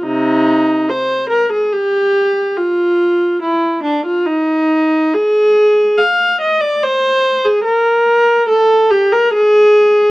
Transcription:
X:1
M:3/4
L:1/16
Q:1/4=72
K:Cm
V:1 name="Viola"
[C,E]4 c2 B A G4 | F4 =E2 D F _E4 | A4 f2 e d c3 A | B4 =A2 G B _A4 |]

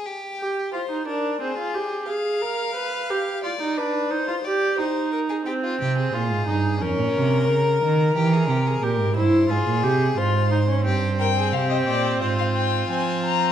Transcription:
X:1
M:4/4
L:1/16
Q:1/4=89
K:Cphr
V:1 name="Violin"
z16 | z16 | z16 | z16 |
z2 g2 f e =d2 c f g2 a2 b2 |]
V:2 name="Violin"
G4 c2 B2 A4 f4- | f4 =d2 =B2 c2 d2 c2 _B A | G F G A4- A B8 | G A G A B2 c2 A4 c4 |
G2 B A G4 F8 |]
V:3 name="Viola"
z2 G2 F E =D2 C F G2 A2 B2 | =B2 G2 F E =D2 E F G2 E4 | C4 F2 E2 D4 B4- | B4 G2 =E2 F2 G2 F2 _E D |
C12 C4 |]
V:4 name="Cello" clef=bass
z16 | z16 | z2 C,2 B,, A,, G,,2 F,, B,, C,2 D,2 E,2 | =E,2 C,2 B,, A,, G,,2 A,, B,, C,2 A,,4 |
G,,4 C,2 B,,2 A,,4 F,4 |]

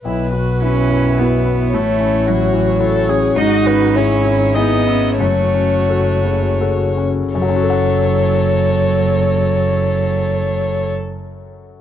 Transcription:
X:1
M:3/4
L:1/8
Q:1/4=90
K:F#dor
V:1 name="Violin"
B6 | c6 | d B c2 d2 | c4- c z |
c6- | c6 |]
V:2 name="Viola"
E F E4 | E2 F2 A G | F2 E2 D E | F4- F z |
A6- | A6 |]
V:3 name="Grand piano"
B,,, B, [EF] F,, [EF] B, | A,, C [EF] E, [EF] C | G,, C [EG] D, [EG] C | F,, C [FA] C, [FA] C |
[F,,F,CFAf]6- | [F,,F,CFAf]6 |]
V:4 name="Cello"
z2 C2 B,2 | A,2 F,3 z | D2 C2 B,2 | A,4 z2 |
F,6- | F,6 |]
V:5 name="Double bass" clef=bass
B,,,6 | A,,,6 | G,,,6 | F,,,6 |
F,,,6- | F,,,6 |]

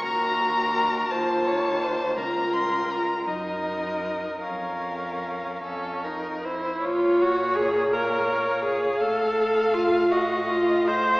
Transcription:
X:1
M:6/8
L:1/8
Q:3/8=54
K:Bbm
V:1 name="Violin"
b3 =a3 | b c' b e3 | f4- f z | d3 f3- |
f6 |]
V:2 name="Violin"
B3 c d c | B3 B3 | B3 =A B c | d3 d3 |
f3 e3 |]
V:3 name="Viola"
G3 F3 | F3 E3 | D3 D E =E | F G A B2 A |
=A2 F G F c |]
V:4 name="Cello" clef=bass
E,,3 E,,3 | D,,3 G,,3 | F,,3 F,,2 z | B,,6 |
=A,,6 |]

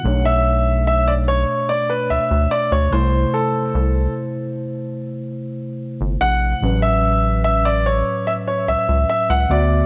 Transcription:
X:1
M:4/4
L:1/16
Q:1/4=73
K:Bdor
V:1 name="Grand piano"
f e3 e d c2 d B e2 d c =c2 | A4 z8 z2 f2- | f e3 e d c2 e c e2 e f d2 |]
V:2 name="Tine electric piano"
[B,,A,Dc]12- [B,,A,Dc]2 [=C,A,E=c]2- | [=C,A,E=c]12- [C,A,Ec]2 z2 | [A,,F,CB]12- [A,,F,CB]2 [D,B,Fe]2 |]
V:3 name="Analog synth bass" clef=bass
B,,,6- B,,, z3 D,, D,, z D,, =C,,2 | z2 =C,,2 z8 z =G,,, _B,,,2 | A,,,6- A,,, z3 C,, C,, z C,, D,,2 |]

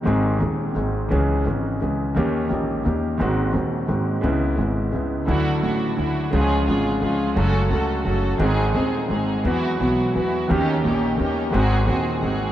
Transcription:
X:1
M:3/4
L:1/8
Q:1/4=173
K:C#m
V:1 name="String section"
z6 | z6 | z6 | z6 |
z6 | [=DEF]2 [DEF]2 [DEF]2 | [C^EG]2 [CEG]2 [CEG]2 | [CFA]2 [CFA]2 [CFA]2 |
[^B,DG]2 [B,DG]2 [B,DG]2 | [B,EF]2 [B,EF]2 [B,EF]2 | [CD=G]2 [CDG]2 [CDG]2 | [^B,FG]2 [B,FG]2 [B,FG]2 |]
V:2 name="Grand piano" clef=bass
[G,,,G,,D,G,^B,G]2 [D,,,D,,D,G,B,G]2 [G,,,G,,D,G,B,G]2 | [C,,C,E,G,CG]2 [G,,,G,,E,G,CG]2 [C,,C,E,G,CG]2 | [D,,D,^A,C=G]2 [^A,,,^A,,D,A,CG]2 [D,,D,A,CG]2 | [G,,,G,,D,G,^B,F]2 [D,,,D,,D,G,B,F]2 [G,,,G,,D,G,B,F]2 |
[C,,C,G,B,E]2 [G,,,G,,C,G,B,E]2 [C,,C,G,B,E]2 | [=D,,=D,F,A,E]2 [A,,,A,,D,F,A,E]2 [D,,D,F,A,E]2 | [C,,C,^E,G,^E]2 [G,,,G,,C,E,G,E]2 [C,,C,E,G,E]2 | [F,,C,F,A,F]2 [C,,C,F,A,F]2 [F,,C,F,A,F]2 |
[G,,,G,,D,G,^B,G]2 [D,,,D,,D,G,B,G]2 [G,,,G,,D,G,B,G]2 | [E,,E,F,B,F]2 [B,,,B,,E,F,B,F]2 [E,,E,F,B,F]2 | [D,,D,^A,C=G]2 [^A,,,^A,,D,A,CG]2 [D,,D,A,CG]2 | [G,,,G,,D,G,^B,F]2 [D,,,D,,D,G,B,F]2 [G,,,G,,D,G,B,F]2 |]
V:3 name="Upright bass" clef=bass
G,,,2 D,,2 G,,,2 | C,,2 G,,,2 C,,2 | D,,2 ^A,,,2 D,,2 | G,,,2 D,,2 G,,,2 |
C,,2 G,,,2 C,,2 | =D,,2 A,,,2 D,,2 | C,,2 G,,,2 C,,2 | F,,,2 C,,2 F,,,2 |
G,,,2 D,,2 G,,,2 | E,,2 B,,,2 E,,2 | D,,2 ^A,,,2 D,,2 | G,,,2 D,,2 G,,,2 |]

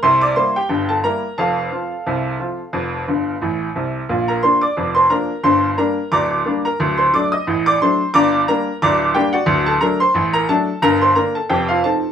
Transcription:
X:1
M:2/4
L:1/16
Q:"Swing 16ths" 1/4=89
K:Gm
V:1 name="Upright piano"
[cc'] [dd'] [cc'] [Gg]2 [Aa] [Bb]2 | [Afa]8- | [Afa]4 z4 | z [Bb] [cc'] [dd']2 [cc'] [Bb]2 |
[cc']2 [Bb]2 [dbd']3 [Bb] | z [cc'] [dd'] [ee']2 [dd'] [cc']2 | [dbd']2 [Bb]2 [dbd']2 [Gg] [_Gd_g]- | [_Gd_g] [Aa] [Bb] [cc']2 [Bb] [Aa]2 |
[Bb] [cc'] [Bb] [Aa] [Gg] [Ff] [Aa]2 |]
V:2 name="Upright piano" clef=bass
[C,,C,]2 [G,B,=E]2 [G,,,G,,]2 [G,B,E]2 | [F,,,F,,]2 [F,CF]2 [C,,C,]2 [F,CF]2 | [F,,,F,,]2 [G,,,G,,]2 [A,,,A,,]2 [C,,C,]2 | [B,,,B,,]2 [F,B,D]2 [F,,,F,,]2 [F,B,D]2 |
[G,,,G,,]2 [G,B,D]2 [D,,,D,,]2 [G,B,D]2 | [D,,,D,,]2 [^F,A,D]2 [A,,,A,,]2 [F,A,D]2 | [G,,,G,,]2 [G,B,D]2 [D,,,D,,]2 [G,B,D]2 | [D,,,D,,]2 [^F,A,D]2 [A,,,A,,]2 [F,A,D]2 |
[G,,,G,,]2 [D,B,D]2 [F,,,F,,]2 [F,CE]2 |]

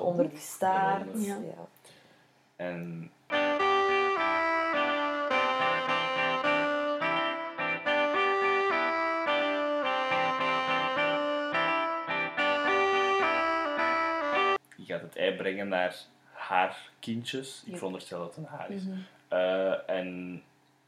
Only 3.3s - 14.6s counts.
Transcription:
X:1
M:4/4
L:1/16
Q:"Swing 16ths" 1/4=106
K:G
V:1 name="Clean electric guitar"
[B,DG] z [B,DG] z [B,G] z [DG] z3 [B,DG] [DG] z2 [B,DG] z | [E,CDG] z [E,CDG] z [E,CDG] z [E,CDG] z3 [E,CDG] [CDG] z2 [E,CDG] z | [B,DG] z [B,DG] z [B,DG] z [B,DG] z3 [B,DG] [DG] z2 [DG] z | [E,CDG] z [E,CDG] z [E,CDG] z [E,CDG] z3 [E,CDG] [DG] z2 [E,CDG] z |
[B,DG] z [B,DG] z [B,DG] z [B,DG] z3 [B,D] D z2 [B,DG] z |]
V:2 name="Tenor saxophone"
D2 G4 E4 D4 C2- | C2 C4 D4 E4 z2 | D2 G4 E4 D4 C2- | C2 C4 D4 E4 z2 |
D2 G4 E3 D E3 D G2 |]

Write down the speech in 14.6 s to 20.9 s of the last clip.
je gaat het ei brengen naar haar kindjes. Ik Ja. veronderstel dat het een haar is. Mhm. Eh, en,